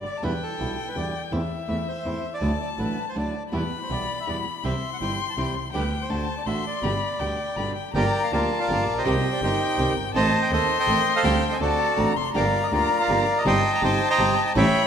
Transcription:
Already playing: violin D5
0.05 bandoneon D5
0.17 violin A5
0.22 double bass E2, nylon-string guitar B2 D3 G3 B3 E4, bandoneon B4, violin G5
0.43 bandoneon A4
0.59 double bass B1, nylon-string guitar B2 D3 G3 B3 E4
0.88 bandoneon B4
0.95 double bass E2, nylon-string guitar B2 D3 G3 B3 E4, bandoneon D5
1.31 double bass E2, nylon-string guitar E3 A3 C4 E4, violin E5
1.68 double bass E2, nylon-string guitar E3 A3 C4 E4, bandoneon E5
1.88 bandoneon C5
2.05 double bass E2, nylon-string guitar E3 A3 C4 E4
2.34 bandoneon D5
2.41 double bass D2, nylon-string guitar D3 F#3 A3 D4 E4, violin A5
2.61 bandoneon D5
2.78 double bass A1, nylon-string guitar D3 F#3 A3 D4 E4, bandoneon B4
3.09 bandoneon C5
3.15 double bass D2, nylon-string guitar D3 F#3 A3 D4 E4, bandoneon D5
3.52 double bass E2, nylon-string guitar B2 E3 G3 B3 E4, string section B3 E4 G4, bandoneon B4, violin B5
3.82 bandoneon C5
3.90 double bass B1, nylon-string guitar B2 E3 G3 B3 E4, string section B3 E4 G4, bandoneon D5
4.20 bandoneon E5
4.27 double bass E2, nylon-string guitar B2 E3 G3 B3 E4, string section B3 E4 G4, bandoneon D5
4.64 double bass C2, nylon-string guitar C3 E3 G3 C4 E4, string section C4 E4 G4, bandoneon E5, violin C6
4.93 bandoneon F#5
5.01 double bass G1, nylon-string guitar C3 E3 G3 C4 E4, string section C4 E4 G4, bandoneon G5
5.30 bandoneon A5
5.37 double bass C2, nylon-string guitar C3 E3 G3 C4 E4, string section C4 E4 G4, bandoneon G5
5.56 double bass C2
5.73 double bass D2, nylon-string guitar D3 G3 B3 G4, string section B3 D4 G4, bandoneon B4, violin G5
6.01 bandoneon C5
6.09 double bass D2, nylon-string guitar D3 A3 D4 F#4, string section A3 D4 F#4, violin A5
6.38 bandoneon D5
6.46 double bass A1, nylon-string guitar D3 A3 D4 F#4, string section A3 D4 F#4, bandoneon E5, violin C6
6.67 bandoneon D5
6.83 double bass G1, nylon-string guitar B2 D3 G3 B3 G4, string section B3 D4 G4, violin B5
7.19 double bass D2, nylon-string guitar B2 D3 G3 B3 G4, string section B3 D4 G4, violin G5
7.56 double bass G1, nylon-string guitar B2 D3 G3 B3 G4, string section B3 D4 G4, violin B5
7.75 violin G5
7.94 double bass G1, nylon-string guitar D3 F3 A#3 D4 G4, string section A#3 F4 G4, bandoneon A#4 D5 G5, violin A#5
8.23 bandoneon F5
8.32 double bass D2, nylon-string guitar D3 F3 A#3 D4 G4, string section A#3 F4 G4, bandoneon F4 A#4 D5, violin A5
8.60 bandoneon A#4 D5 F5
8.69 double bass G1, nylon-string guitar D3 F3 A#3 D4 G4, string section A#3 F4 G4
8.88 double bass A#1
8.98 bandoneon G4 C5 D#5
9.05 double bass C2, nylon-string guitar C3 D#3 G3 C4 G4, string section C4 D#4 G4, violin G5
9.32 bandoneon D5
9.42 double bass G1, nylon-string guitar C3 D#3 G3 C4 G4, string section C4 D#4 G4, bandoneon D#4 G4 C5
9.78 double bass C2, nylon-string guitar C3 D#3 G3 C4 G4, string section C4 D#4 G4
9.96 double bass G1
10.14 double bass A1, nylon-string guitar D#3 A3 C4, string section C4 D#4 A4, bandoneon C5 D#5 A5, violin A5
10.43 bandoneon G5
10.51 double bass D#2, nylon-string guitar D#3 A3 C4, string section C4 D#4 A4, bandoneon A4 C5 D#5, violin C6
10.80 bandoneon C5 D#5 G5
10.87 double bass A1, nylon-string guitar D#3 A3 C4, string section C4 D#4 A4
11.16 bandoneon A4 C5 F5
11.23 double bass D2, nylon-string guitar D3 G3 C4, string section C4 D4 G4, violin G5
11.52 bandoneon D#5, violin G#5
11.60 double bass D2, nylon-string guitar D3 A3 C4 F#4, string section C4 D4 F#4, bandoneon F#4 A4 D5, violin A5
11.97 double bass A1, nylon-string guitar D3 A3 C4 F#4, string section C4 D4 F#4, violin A#5
12.16 double bass F1, violin C6
12.34 double bass G1, nylon-string guitar D3 F3 A#3 D4 G4, string section A#3 F4 G4, bandoneon A#4 D5 F5, violin A#5
12.63 bandoneon D#5
12.71 double bass D2, nylon-string guitar D3 F3 A#3 D4 G4, string section A#3 F4 G4, bandoneon F4 A#4 D5
13.00 bandoneon A#4 D5 F5
13.08 double bass G1, nylon-string guitar D3 F3 A#3 D4 G4, string section A#3 F4 G4
13.38 bandoneon D#5
13.45 double bass G1, nylon-string guitar C3 G3 C4 D#4 G4, string section C4 D#4 G4, bandoneon D#5 G5 C6, violin A5
13.75 bandoneon A#5
13.82 double bass G1, nylon-string guitar C3 G3 C4 D#4 G4, string section C4 D#4 G4, bandoneon C5 D#5 G5
14.10 bandoneon D#5 G5 A#5
14.18 double bass G1, nylon-string guitar C3 G3 C4 D#4 G4, string section C4 D#4 G4
14.48 bandoneon A5
14.55 double bass A1, nylon-string guitar E3 G3 C#4 E4, string section A3 C#4 G4, bandoneon C#5 E5 G5, violin B5

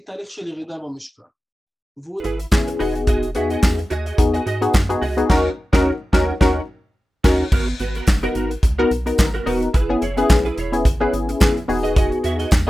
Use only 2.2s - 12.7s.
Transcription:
2.24 analog synth bass G#1, clean electric guitar E4 G#4 B4, closed hi-hat
2.39 muted clean electric guitar stroke, closed hi-hat
2.51 analog polysynth B3 C#4 E4 G#4, muted clean electric guitar stroke, kick, snare, clap, tambourine
2.68 muted clean electric guitar stroke, closed hi-hat
2.79 analog synth bass E1, analog polysynth B3 D#4 F#4 G#4, clean electric guitar F#4 G#4 D#5, open hi-hat
2.95 muted clean electric guitar stroke, closed hi-hat
3.07 clean electric guitar F#4 G#4 D#5, kick, closed hi-hat
3.23 closed hi-hat
3.35 analog synth bass E2, analog polysynth B3 D#4 F#4 G#4, clean electric guitar F#4 G#4 E5, closed hi-hat
3.50 clean electric guitar F#4 G#4 D#5, closed hi-hat
3.63 analog synth bass E2, muted clean electric guitar stroke, kick, snare, clap, tambourine
3.78 muted clean electric guitar stroke, closed hi-hat
3.90 analog synth bass D#2, clean electric guitar F#4 G#4 D#5, closed hi-hat
4.06 clean electric guitar F#4 G#4 D#5, closed hi-hat
4.18 analog synth bass E2, analog polysynth B3 D#4 F#4 G#4, muted clean electric guitar stroke, kick, closed hi-hat
4.34 clean electric guitar F#4 G#4 D#5, closed hi-hat
4.46 analog synth bass G#2, clean electric guitar F#4 G#4 D#5, closed hi-hat
4.61 analog polysynth B3 D#4 F#4 G#4, muted clean electric guitar stroke, closed hi-hat
4.74 analog synth bass F#2, muted clean electric guitar stroke, kick, snare, clap, tambourine
4.89 analog polysynth B3 D#4 F#4 G#4, muted clean electric guitar stroke, closed hi-hat
5.02 analog synth bass C#2, clean electric guitar F#4 G#4 D#5, open hi-hat
5.17 analog polysynth B3 D#4 F#4 G#4, muted clean electric guitar stroke, closed hi-hat
5.29 analog synth bass D#2, analog polysynth C#4 D#4 F#4 A#4, clean electric guitar C#4 F#4 A#4, kick, snare, crash
5.73 analog synth bass D#2, analog polysynth C#4 D#4 F#4 A#4, clean electric guitar C#4 F#4 A#4, kick, snare
6.13 analog synth bass D#2, analog polysynth C#4 D#4 F#4 A#4, clean electric guitar C#4 F#4 A#4, kick, snare
6.41 analog synth bass D#2, analog polysynth C#4 D#4 F#4 A#4, clean electric guitar C#4 F#4 A#4, kick, snare
7.24 analog synth bass D#2, clean electric guitar C#4 F#4 A#4, analog polysynth C#4 D#4 F#4 A#4, kick, snare, crash
7.52 analog synth bass G#1, clean electric guitar B3 F#4 A#4, kick, crash
7.68 muted clean electric guitar stroke
7.79 analog synth bass G#1, clean electric guitar B3 F#4 B4, closed hi-hat
7.95 clean electric guitar B3 F#4 A#4, closed hi-hat
8.07 analog synth bass F#1, kick, snare, clap, tambourine
8.23 analog polysynth B3 D#4 F#4 A#4, clean electric guitar B3 F#4 A#4, closed hi-hat
8.35 analog synth bass G#1, clean electric guitar B3 F#4 A#4, closed hi-hat
8.51 muted clean electric guitar stroke, closed hi-hat
8.63 analog synth bass C#2, muted clean electric guitar stroke, kick, closed hi-hat
8.78 analog polysynth B3 D#4 F#4 A#4, clean electric guitar B3 F#4 A#4
8.91 analog synth bass B1, muted clean electric guitar stroke, closed hi-hat
9.06 analog polysynth B3 D#4 F#4 A#4, muted clean electric guitar stroke, closed hi-hat
9.18 analog synth bass G#1, muted clean electric guitar stroke, kick, snare, clap, tambourine
9.34 clean electric guitar B3 F#4 A#4, closed hi-hat
9.46 analog synth bass E1, analog polysynth B3 D#4 F#4 A#4, clean electric guitar B3 F#4 B4, open hi-hat
9.62 muted clean electric guitar stroke, closed hi-hat
9.74 analog synth bass F#1, clean electric guitar E4 G#4 B4, kick, closed hi-hat
9.89 analog polysynth B3 C#4 E4 G#4, muted clean electric guitar stroke
10.01 analog synth bass F#1, clean electric guitar E4 G#4 C#5, closed hi-hat
10.17 analog polysynth B3 C#4 E4 G#4, clean electric guitar E4 G#4 B4, closed hi-hat
10.29 analog synth bass B1, kick, snare, clap, tambourine
10.45 clean electric guitar E4 G#4 B4, closed hi-hat
10.57 analog synth bass E1, clean electric guitar E4 G#4 C#5, closed hi-hat
10.72 analog polysynth B3 C#4 E4 G#4, muted clean electric guitar stroke, closed hi-hat
10.85 analog synth bass G#1, muted clean electric guitar stroke, kick, closed hi-hat
11.00 analog polysynth B3 C#4 E4 G#4, clean electric guitar E4 G#4 B4
11.13 analog synth bass G#1, muted clean electric guitar stroke, closed hi-hat
11.29 muted clean electric guitar stroke, closed hi-hat
11.40 clean electric guitar E4 G#4 B4, kick, snare, clap, tambourine
11.56 muted clean electric guitar stroke, closed hi-hat
11.68 analog synth bass E1, analog polysynth B3 D#4 F#4 G#4, muted clean electric guitar stroke, open hi-hat
11.83 clean electric guitar F#4 G#4 D#5, closed hi-hat
11.96 clean electric guitar F#4 G#4 D#5, kick, closed hi-hat
12.12 muted clean electric guitar stroke, closed hi-hat
12.23 analog synth bass E2, clean electric guitar F#4 G#4 E5, closed hi-hat
12.39 clean electric guitar F#4 G#4 D#5, closed hi-hat
12.51 analog synth bass E2, kick, snare, clap, tambourine

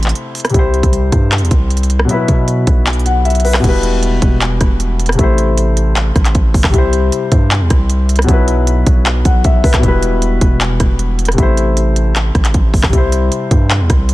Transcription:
Already playing: 808-style bass A1, grand piano C3 A3 E4 C5
0.03 clap, closed hi-hat
0.09 closed hi-hat
0.15 closed hi-hat
0.35 closed hi-hat, open hi-hat
0.40 closed hi-hat
0.45 cross-stick, closed hi-hat
0.50 grand piano C3 G3, closed hi-hat
0.54 808-style bass C2, grand piano E4, kick, closed hi-hat
0.59 grand piano C5
0.74 closed hi-hat
0.83 808-style bass C2, kick, closed hi-hat
0.93 closed hi-hat
1.12 808-style bass G2, kick, closed hi-hat
1.32 clap, closed hi-hat
1.38 808-style bass E2, closed hi-hat
1.45 closed hi-hat
1.51 808-style bass C2, kick, closed hi-hat
1.70 closed hi-hat
1.77 closed hi-hat
1.83 closed hi-hat
1.90 closed hi-hat
1.99 cross-stick
2.05 grand piano B2 F#3
2.09 grand piano E4, closed hi-hat
2.14 grand piano B4
2.28 808-style bass B2, kick, closed hi-hat
2.48 closed hi-hat
2.67 808-style bass B1, kick, closed hi-hat
2.87 clap, closed hi-hat
2.93 closed hi-hat
2.99 closed hi-hat
3.06 grand piano F#5, closed hi-hat
3.25 grand piano E5, closed hi-hat
3.30 closed hi-hat
3.35 closed hi-hat
3.40 closed hi-hat
3.45 grand piano B4, open hi-hat
3.54 cross-stick, clap
3.60 grand piano B2 G3
3.64 808-style bass E1, grand piano E4, kick, closed hi-hat, crash
3.69 grand piano B4
3.83 closed hi-hat
4.03 closed hi-hat
4.22 808-style bass E1, kick, closed hi-hat
4.41 clap, closed hi-hat
4.61 808-style bass E1, kick, cross-stick, closed hi-hat
4.80 closed hi-hat
5.00 closed hi-hat
5.06 cross-stick, closed hi-hat
5.12 grand piano C3, closed hi-hat
5.17 808-style bass A1, grand piano A3 E4, kick, closed hi-hat
5.23 grand piano C5
5.38 closed hi-hat
5.58 closed hi-hat
5.77 closed hi-hat
5.96 clap, closed hi-hat
6.16 808-style bass A1, kick, cross-stick, closed hi-hat
6.25 clap, closed hi-hat
6.35 808-style bass A1, kick, closed hi-hat
6.54 808-style bass G1, kick, open hi-hat
6.64 808-style bass A1, kick, cross-stick, clap
6.69 grand piano C3 G3
6.74 808-style bass C2, grand piano E4, kick, closed hi-hat
6.78 grand piano C5
6.93 closed hi-hat
7.12 closed hi-hat
7.32 808-style bass G2, kick, closed hi-hat
7.51 clap, closed hi-hat
7.61 808-style bass E2
7.70 808-style bass C2, kick, cross-stick, closed hi-hat
7.90 closed hi-hat
8.09 closed hi-hat
8.16 cross-stick, closed hi-hat
8.22 grand piano B2, closed hi-hat
8.27 808-style bass B1, grand piano F#3 E4, kick, closed hi-hat
8.33 grand piano B4
8.48 closed hi-hat
8.67 closed hi-hat
8.87 808-style bass B1, kick, closed hi-hat
9.06 clap, closed hi-hat
9.25 808-style bass B1, grand piano F#5, kick, closed hi-hat
9.44 808-style bass B1, grand piano E5, kick, closed hi-hat
9.64 808-style bass B1, grand piano B4, kick, closed hi-hat, open hi-hat
9.74 kick, cross-stick, clap, closed hi-hat
9.79 grand piano B2 G3
9.83 808-style bass E1, grand piano E4, kick, closed hi-hat
9.88 grand piano B4
10.03 closed hi-hat
10.22 closed hi-hat
10.41 808-style bass E1, kick, closed hi-hat
10.61 clap, closed hi-hat
10.80 808-style bass E1, kick, cross-stick, closed hi-hat
10.99 closed hi-hat
11.19 closed hi-hat
11.25 cross-stick, closed hi-hat
11.32 grand piano C3, closed hi-hat
11.37 808-style bass A1, grand piano A3 E4, kick, closed hi-hat
11.43 grand piano C5
11.57 closed hi-hat
11.77 closed hi-hat
11.96 closed hi-hat
12.16 clap, closed hi-hat
12.35 808-style bass A1, kick, cross-stick, closed hi-hat
12.45 clap, closed hi-hat
12.54 808-style bass A1, kick, closed hi-hat
12.74 808-style bass G1, kick, open hi-hat
12.83 808-style bass A1, kick, cross-stick, clap
12.89 grand piano C3 G3
12.93 808-style bass C2, grand piano E4, kick, closed hi-hat
12.97 grand piano C5
13.12 closed hi-hat
13.32 closed hi-hat
13.51 808-style bass G2, kick, closed hi-hat
13.70 clap, closed hi-hat
13.80 808-style bass E2
13.90 808-style bass C2, kick, cross-stick, closed hi-hat
14.09 closed hi-hat

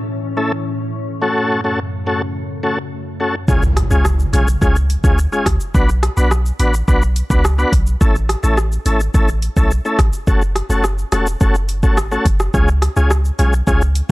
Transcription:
Already playing: ambient pad A2 E3 C#4
0.37 tonewheel organ A3 C#4 E4 A4
1.22 ambient pad F#2 C#3 A3, tonewheel organ A3 C#4 F#4 A4
1.64 tonewheel organ A3 C#4 F#4 A4
2.06 tonewheel organ A3 C#4 F#4 A4
2.63 tonewheel organ A3 C#4 F#4 A4
3.20 tonewheel organ A3 C#4 F#4 A4
3.48 808-style bass C#2, tonewheel organ G#3 C#4 F4 G#4, kick, impact, shaker
3.63 shaker
3.77 cross-stick, closed hi-hat, shaker
3.91 808-style bass C#2, tonewheel organ G#3 C#4 F4 G#4, shaker
4.05 cross-stick, shaker
4.20 shaker
4.33 808-style bass B1, tonewheel organ G#3 C#4 F4 G#4, closed hi-hat, shaker
4.48 shaker
4.61 808-style bass C#2, tonewheel organ G#3 C#4 F4 G#4, kick, shaker
4.76 shaker
4.90 closed hi-hat, shaker
5.04 808-style bass D2, tonewheel organ G#3 C#4 F4 G#4, kick, shaker
5.18 shaker
5.32 tonewheel organ G#3 C#4 F4 G#4, shaker
5.46 808-style bass C#2, kick, cross-stick, closed hi-hat, shaker
5.60 shaker
5.74 808-style bass B1, tonewheel organ B3 D4 F#4 B4, kick, shaker
5.89 shaker
6.03 cross-stick, closed hi-hat, shaker
6.17 808-style bass B1, tonewheel organ B3 D4 F#4 B4, shaker
6.31 cross-stick, shaker
6.46 shaker
6.59 808-style bass A1, tonewheel organ B3 D4 F#4 B4, closed hi-hat, shaker
6.74 shaker
6.88 808-style bass B1, tonewheel organ B3 D4 F#4 B4, kick, shaker
7.02 shaker
7.16 closed hi-hat, shaker
7.30 808-style bass C#2, tonewheel organ B3 D4 F#4 B4, kick, shaker
7.45 cross-stick, shaker
7.58 tonewheel organ B3 D4 F#4 B4, shaker
7.73 808-style bass B1, kick, closed hi-hat, shaker
7.87 shaker
8.01 808-style bass A1, tonewheel organ A3 C#4 E4 A4, kick, shaker
8.15 shaker
8.29 cross-stick, closed hi-hat, shaker
8.43 808-style bass A1, tonewheel organ A3 C#4 E4 A4, shaker
8.57 cross-stick, shaker
8.72 shaker
8.86 808-style bass G#1, tonewheel organ A3 C#4 E4 A4, closed hi-hat, shaker
9.00 shaker
9.14 808-style bass A1, tonewheel organ A3 C#4 E4 A4, kick, shaker
9.28 shaker
9.42 closed hi-hat, shaker
9.57 808-style bass B1, tonewheel organ A3 C#4 E4 A4, kick, shaker
9.71 shaker
9.85 tonewheel organ A3 C#4 E4 A4, shaker
9.99 808-style bass A1, kick, cross-stick, closed hi-hat, shaker
10.13 shaker
10.27 808-style bass F#1, tonewheel organ A3 C#4 F#4 A4, kick, shaker
10.42 shaker
10.56 cross-stick, closed hi-hat, shaker
10.70 808-style bass F#1, tonewheel organ A3 C#4 F#4 A4, shaker
10.84 cross-stick, shaker
10.98 shaker
11.12 808-style bass E1, tonewheel organ A3 C#4 F#4 A4, cross-stick, closed hi-hat, shaker
11.26 shaker
11.41 808-style bass F#1, tonewheel organ A3 C#4 F#4 A4, kick, shaker
11.55 shaker
11.69 closed hi-hat, shaker
11.83 808-style bass G#1, tonewheel organ A3 C#4 F#4 A4, kick, shaker
11.97 cross-stick, shaker
12.11 tonewheel organ A3 C#4 F#4 A4, shaker
12.25 808-style bass F#1, kick, closed hi-hat, shaker
12.39 cross-stick, shaker
12.54 808-style bass C#2, tonewheel organ G#3 C#4 F4 G#4, kick, shaker
12.68 shaker
12.82 cross-stick, closed hi-hat, shaker
12.96 808-style bass C#2, tonewheel organ G#3 C#4 F4 G#4, shaker
13.11 cross-stick, shaker
13.25 shaker
13.39 808-style bass B1, tonewheel organ G#3 C#4 F4 G#4, closed hi-hat, shaker
13.53 shaker
13.67 808-style bass C#2, tonewheel organ G#3 C#4 F4 G#4, kick, shaker
13.81 shaker
13.95 closed hi-hat, shaker

